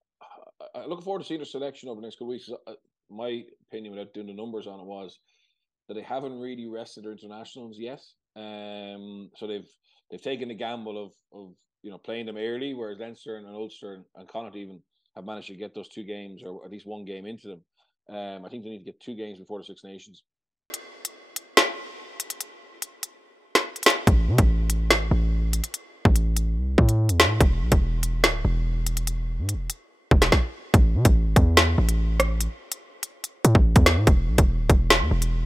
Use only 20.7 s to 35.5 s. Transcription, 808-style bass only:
24.07 24.30 A1 loud
24.28 24.38 C3 loud
24.38 24.92 A1 loud
24.91 25.02 G#1 loud
25.01 25.11 A1 loud
25.11 25.61 A1 loud
26.05 26.59 A1 loud
26.57 26.77 C2 loud
26.78 27.11 A2 loud
27.09 27.26 E2 loud
27.25 27.40 A2 loud
27.41 27.63 E1 loud
27.61 27.71 B1 loud
27.72 28.25 E1 loud
28.24 28.44 D1 loud
28.45 29.40 E1 loud
29.38 29.56 G#2 loud
29.54 29.69 E1 loud
30.11 30.31 E1 loud
30.74 30.96 A1 loud
30.95 31.05 C3 medium
31.05 31.27 A1 loud
31.26 31.36 G#1 loud
31.36 31.76 E2 loud
31.78 32.48 A1 loud
33.45 33.55 A2 loud
33.55 33.75 A1 loud
33.76 33.98 E2 loud
33.97 34.07 A2 loud
34.07 34.29 E1 loud
34.28 34.38 B1 loud
34.38 34.61 E1 loud
34.59 34.69 D1 loud
34.70 35.02 E1 loud
35.01 35.11 E2 loud
35.11 35.46 E1 loud

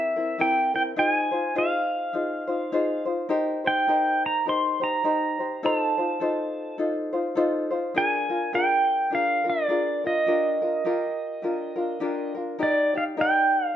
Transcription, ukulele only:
0.00 0.16 C4 medium
0.00 0.16 E4 medium
0.00 0.16 G4 medium
0.00 0.15 A#4 medium
0.16 0.38 C4 soft
0.16 0.38 E4 medium
0.16 0.39 A#4 medium
0.38 0.74 C4 medium
0.38 0.73 E4 medium
0.38 0.73 G4 medium
0.38 0.73 A#4 medium
0.74 0.96 C4 soft
0.74 0.97 E4 soft
0.74 0.97 A#4 medium
0.96 1.32 D#4 medium
0.96 1.31 F4 medium
0.96 1.31 G#4 medium
0.96 1.30 C5 medium
1.31 1.54 D#4 soft
1.31 1.55 F4 soft
1.31 1.55 C5 medium
1.55 2.13 D#4 medium
1.55 2.13 F4 medium
1.55 2.12 G#4 medium
1.55 2.14 C5 medium
2.13 2.48 D#4 medium
2.13 2.47 F4 medium
2.13 2.48 G#4 medium
2.13 2.46 C5 medium
2.47 2.71 D#4 soft
2.47 2.72 F4 soft
2.47 2.72 C5 medium
2.72 3.06 D#4 medium
2.72 3.05 F4 medium
2.72 3.07 G#4 medium
2.72 3.04 C5 medium
3.05 3.28 D#4 soft
3.05 3.30 F4 soft
3.05 3.29 C5 medium
3.29 3.64 D#4 medium
3.29 3.64 G4 loud
3.29 3.64 A#4 medium
3.29 3.63 C5 medium
3.64 3.87 D#4 soft
3.64 3.88 G4 soft
3.64 3.88 C5 medium
3.88 4.46 D#4 medium
3.88 4.46 G4 medium
3.88 4.44 A#4 medium
3.88 4.47 C5 medium
4.46 4.81 D#4 medium
4.46 4.80 G4 medium
4.46 4.80 A#4 medium
4.46 4.79 C5 medium
4.80 5.03 D#4 soft
4.80 5.04 G4 soft
4.80 5.04 C5 medium
5.04 5.39 D#4 medium
5.04 5.39 G4 medium
5.04 5.39 A#4 medium
5.04 5.38 C5 medium
5.39 5.62 D#4 soft
5.39 5.63 G4 soft
5.39 5.63 C5 medium
5.63 5.97 D#4 medium
5.63 5.97 F4 medium
5.63 5.97 A4 medium
5.63 5.96 C5 medium
5.98 6.20 D#4 soft
5.98 6.20 F4 soft
5.98 6.21 C5 medium
6.20 6.78 D#4 medium
6.20 6.79 F4 medium
6.20 6.77 A4 medium
6.20 6.78 C5 medium
6.78 7.13 D#4 medium
6.78 7.12 F4 medium
6.78 7.13 A4 medium
6.78 7.11 C5 medium
7.13 7.35 D#4 soft
7.13 7.36 F4 medium
7.13 7.36 C5 medium
7.35 7.71 D#4 medium
7.35 7.70 F4 loud
7.35 7.71 A4 medium
7.35 7.69 C5 medium
7.71 7.95 D#4 soft
7.71 7.95 F4 medium
7.71 7.95 C5 medium
7.94 8.30 D4 medium
7.94 8.29 F4 medium
7.94 8.29 G#4 medium
7.94 8.28 A#4 medium
8.29 8.52 D4 soft
8.29 8.53 F4 medium
8.29 8.53 A#4 medium
8.53 9.11 D4 medium
8.53 9.11 F4 medium
8.53 9.09 G#4 medium
8.53 9.12 A#4 medium
9.10 9.45 D4 medium
9.10 9.44 F4 medium
9.10 9.45 G#4 medium
9.10 9.43 A#4 medium
9.44 9.68 D4 soft
9.44 9.69 F4 medium
9.44 9.68 A#4 medium
9.68 10.04 D4 medium
9.68 10.04 F4 medium
9.68 10.03 G#4 medium
9.68 10.03 A#4 medium
10.04 10.26 D4 soft
10.04 10.27 F4 medium
10.04 10.27 A#4 soft
10.26 10.61 D4 medium
10.26 10.61 F4 medium
10.26 10.61 G4 medium
10.26 10.60 A#4 medium
10.62 10.86 D4 soft
10.62 10.85 F4 soft
10.62 10.85 A#4 medium
10.85 11.42 F4 medium
10.85 11.42 G4 medium
10.85 11.44 A#4 medium
11.42 11.77 D4 medium
11.42 11.76 F4 medium
11.42 11.77 G4 medium
11.42 11.75 A#4 medium
11.76 12.00 D4 medium
11.76 12.00 F4 medium
11.76 12.00 A#4 medium
12.00 12.35 D4 medium
12.00 12.35 F4 medium
12.00 12.35 G4 medium
12.00 12.33 A#4 medium
12.35 12.59 D4 soft
12.35 12.59 F4 soft
12.35 12.57 A#4 medium
12.58 12.93 D#4 medium
12.58 12.94 G4 medium
12.58 12.93 A#4 medium
12.58 12.93 D5 medium
12.94 13.16 D#4 soft
12.94 13.17 G4 soft
12.94 13.17 D5 medium
13.17 13.74 D#4 medium
13.17 13.75 G4 medium
13.17 13.74 A#4 medium
13.17 13.76 D5 medium

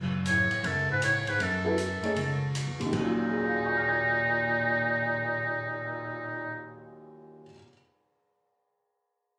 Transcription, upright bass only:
0.00 0.47 F#2 medium
0.51 muted upright bass stroke soft
0.63 1.23 C#2 medium
1.27 muted upright bass stroke soft
1.39 1.99 F#2 medium
2.03 muted upright bass stroke soft
2.16 2.63 C#2 medium
2.67 2.79 E2 medium
2.80 2.92 C#2 medium
2.93 7.45 D#2 medium

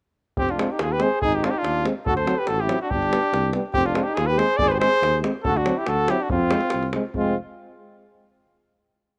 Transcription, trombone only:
0.58 0.66 G#3 soft
0.99 1.08 G#3 medium
1.41 1.50 G#3 medium
1.84 1.93 G#3 medium
2.25 2.34 F#3 medium
2.67 2.76 F#3 medium
3.10 3.19 G3 soft
3.54 3.62 G3 soft
3.94 4.03 G#3 soft
4.37 4.45 G#3 medium
4.79 4.88 G#3 medium
5.22 5.30 G#3 medium
5.65 5.74 F#3 medium
6.07 6.16 F#3 medium
6.51 6.59 G#3 medium
6.95 7.03 G#3 soft
7.16 7.36 G#3 medium

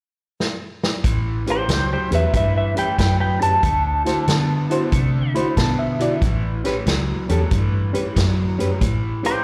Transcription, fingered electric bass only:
1.04 1.44 A1 medium
1.68 1.95 C#2 medium
2.11 2.25 E2 medium
2.33 2.74 G2 medium
2.98 3.38 F#2 medium
3.63 4.03 D2 medium
4.27 4.68 D3 medium
4.92 5.32 C3 medium
5.57 5.97 B2 medium
6.22 6.62 A1 medium
6.86 7.13 C#2 medium
7.29 7.43 E2 medium
7.51 7.91 G2 medium
8.16 8.56 F#2 medium
8.81 9.21 A2 medium

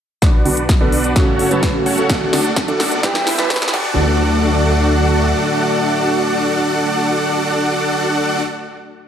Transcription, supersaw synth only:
0.22 0.43 D4 medium
0.22 0.43 F#4 medium
0.22 0.43 B4 medium
0.22 0.43 D5 medium
0.22 0.43 F#5 loud
0.46 0.64 D4 medium
0.46 0.64 F#4 medium
0.46 0.64 B4 medium
0.46 0.64 D5 medium
0.46 0.64 F#5 medium
0.81 1.13 D4 medium
0.81 1.13 F#4 medium
0.81 1.13 B4 medium
0.81 1.13 D5 medium
0.81 1.13 F#5 medium
1.16 1.48 C#4 loud
1.16 1.48 F#4 medium
1.16 1.48 A4 medium
1.16 1.48 C#5 medium
1.16 1.48 F#5 loud
1.51 1.69 C#4 medium
1.51 1.69 F#4 medium
1.51 1.69 A4 medium
1.51 1.69 C#5 medium
1.51 1.69 A5 medium
1.86 2.07 C#4 medium
1.86 2.07 F#4 medium
1.86 2.07 A4 medium
1.86 2.07 C#5 medium
1.86 2.07 F#5 loud
2.10 2.30 D4 medium
2.10 2.30 F#4 medium
2.10 2.30 A4 medium
2.10 2.30 D5 medium
2.10 2.30 F#5 loud
2.33 2.51 D4 medium
2.33 2.51 F#4 medium
2.33 2.51 A4 medium
2.33 2.51 D5 medium
2.33 2.51 F#5 loud
2.68 3.01 D4 medium
2.68 3.01 F#4 medium
2.68 3.01 A4 medium
2.68 3.01 D5 medium
2.68 3.01 F#5 loud
3.03 3.36 E4 loud
3.03 3.36 G4 medium
3.03 3.36 B4 medium
3.03 3.36 E5 medium
3.03 3.36 G5 loud
3.38 3.57 E4 medium
3.38 3.57 G4 medium
3.38 3.57 B4 medium
3.38 3.57 E5 medium
3.38 3.57 A5 medium
3.74 8.42 D4 medium
3.74 8.42 F#4 medium
3.74 8.42 A4 medium
3.74 8.42 D5 medium
3.74 8.42 F#5 loud

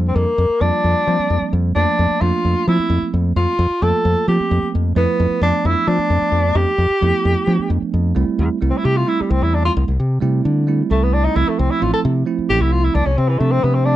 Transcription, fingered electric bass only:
0.00 0.11 F2 medium
0.16 0.25 F2 medium
0.38 0.47 F2 medium
0.49 muted fingered electric bass stroke soft
0.61 0.70 F2 medium
0.84 0.93 F2 medium
1.07 1.16 F3 medium
1.19 muted fingered electric bass stroke soft
1.30 1.39 F2 medium
1.42 muted fingered electric bass stroke soft
1.53 1.71 F2 medium
1.76 1.85 F2 medium
1.99 2.08 F2 medium
2.10 muted fingered electric bass stroke soft
2.21 2.31 F2 medium
2.45 2.54 F2 medium
2.67 2.76 F3 medium
2.79 muted fingered electric bass stroke soft
2.90 2.99 F2 medium
3.02 muted fingered electric bass stroke soft
3.14 3.32 F2 medium
3.36 3.45 F2 medium
3.59 3.68 F2 loud
3.70 muted fingered electric bass stroke soft
3.82 3.91 F2 medium
4.05 4.14 F2 medium
4.28 4.37 F3 medium
4.40 muted fingered electric bass stroke soft
4.51 4.60 F2 medium
4.62 muted fingered electric bass stroke soft
4.75 4.92 F2 medium
4.96 5.05 F2 medium
5.20 5.28 F2 loud
5.30 muted fingered electric bass stroke soft
5.41 5.51 F2 medium
5.65 5.74 F2 medium
5.87 5.97 F3 medium
5.98 muted fingered electric bass stroke soft
6.10 6.19 F2 medium
6.22 muted fingered electric bass stroke soft
6.32 6.51 F2 medium
6.55 6.65 F2 medium
6.78 6.88 F2 medium
6.90 muted fingered electric bass stroke soft
7.02 7.11 F2 medium
7.25 7.34 F2 medium
7.47 7.56 F3 medium
7.59 muted fingered electric bass stroke soft
7.70 7.79 F2 medium
7.82 muted fingered electric bass stroke soft
7.94 8.12 F2 medium
8.16 8.25 C2 medium
8.28 muted fingered electric bass stroke soft
8.39 8.48 E2 medium
8.62 8.71 C2 medium
8.85 9.03 C3 medium
9.20 muted fingered electric bass stroke soft
9.30 9.39 C2 medium
9.42 9.69 E2 medium
9.77 9.85 C2 loud
9.88 9.97 C2 medium
10.00 10.17 C3 medium
10.22 10.40 C3 medium
10.45 10.81 D3 medium
10.91 11.27 C2 medium
11.36 11.45 C2 loud
11.59 11.68 C2 medium
11.82 11.91 A1 medium
12.05 12.23 C3 medium
12.38 muted fingered electric bass stroke soft
12.50 12.59 A1 medium
12.61 12.88 C2 medium
12.95 13.04 C2 loud
13.06 13.15 C2 medium
13.18 13.36 C3 medium
13.40 13.59 C3 medium
13.64 13.95 C3 medium

